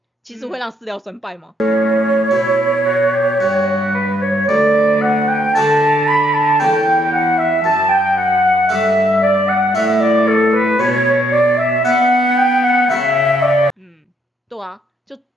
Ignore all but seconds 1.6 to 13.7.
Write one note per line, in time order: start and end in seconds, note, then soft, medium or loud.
1.60 2.27 A2 soft
1.60 2.32 A2 medium
1.60 4.43 A3 soft
1.60 2.18 C#4 medium
1.60 4.44 C#4 soft
1.60 4.45 E4 soft
1.60 3.63 C#5 medium
2.31 3.40 B2 medium
2.31 3.36 B2 soft
2.31 2.82 E4 medium
2.86 3.14 F#4 medium
3.13 3.39 G4 medium
3.40 4.47 G2 medium
3.40 4.45 G2 soft
3.40 3.94 F#4 medium
3.94 4.07 B4 medium
3.94 4.24 B4 medium
4.21 4.47 C#5 medium
4.21 4.48 C#5 medium
4.48 5.51 D2 medium
4.48 5.03 D5 medium
4.48 5.01 D5 loud
5.01 5.29 F#5 medium
5.01 5.30 F#5 medium
5.28 5.54 G5 medium
5.54 6.62 D3 medium
5.54 6.56 D3 medium
5.54 6.31 A3 medium
5.54 6.31 D4 soft
5.54 6.31 F#4 medium
5.54 6.09 A5 medium
5.54 6.09 A5 loud
6.07 6.33 B5 medium
6.07 6.35 B5 loud
6.33 6.58 A5 medium
6.33 6.62 A5 loud
6.59 7.60 E2 medium
6.59 7.64 E2 medium
6.59 7.60 A3 medium
6.59 7.61 C#4 soft
6.59 7.61 A4 soft
6.59 7.11 G5 medium
7.12 7.39 F#5 loud
7.12 7.41 F#5 medium
7.38 7.63 E5 medium
7.38 7.64 E5 medium
7.64 8.65 F#2 medium
7.64 8.71 F#2 medium
7.64 7.91 A5 loud
7.64 7.90 A5 medium
7.89 8.15 G5 loud
7.89 8.16 G5 medium
8.15 8.67 F#5 medium
8.15 8.68 F#5 medium
8.69 9.71 G2 medium
8.69 9.74 G2 medium
8.69 9.45 A3 medium
8.69 9.45 D4 medium
8.69 9.46 A4 medium
8.69 9.21 E5 loud
8.69 9.21 E5 medium
9.22 9.47 D5 loud
9.22 9.50 D5 medium
9.48 9.76 F#5 loud
9.48 9.75 F#5 medium
9.75 10.78 A2 medium
9.75 10.76 A2 medium
9.75 10.51 A3 medium
9.75 10.51 D4 medium
9.75 10.51 A4 medium
9.75 10.02 E5 medium
9.75 9.87 E5 medium
10.00 10.29 D5 medium
10.00 10.30 D5 medium
10.28 10.55 A4 medium
10.28 10.54 A4 medium
10.53 10.81 B4 medium
10.53 10.82 B4 medium
10.79 11.80 B2 medium
10.79 11.83 B2 medium
10.79 11.09 C#5 loud
10.79 11.34 C#5 medium
11.31 11.59 D5 loud
11.31 11.58 D5 medium
11.57 11.84 E5 loud
11.57 11.84 E5 medium
11.85 12.86 B3 medium
11.85 12.88 B3 medium
11.85 12.61 D4 medium
11.85 12.61 B4 medium
11.85 12.38 F#5 loud
11.85 12.36 F#5 medium
12.37 12.62 G5 loud
12.37 12.66 G5 loud
12.62 12.91 F#5 loud
12.62 12.89 F#5 medium
12.89 13.70 C#3 medium
12.89 13.70 F#4 medium
12.89 13.70 A#4 medium
12.89 13.44 E5 loud
13.42 13.69 D5 loud
13.42 13.68 D5 medium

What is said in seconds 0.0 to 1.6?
其实会让饲料生败吗？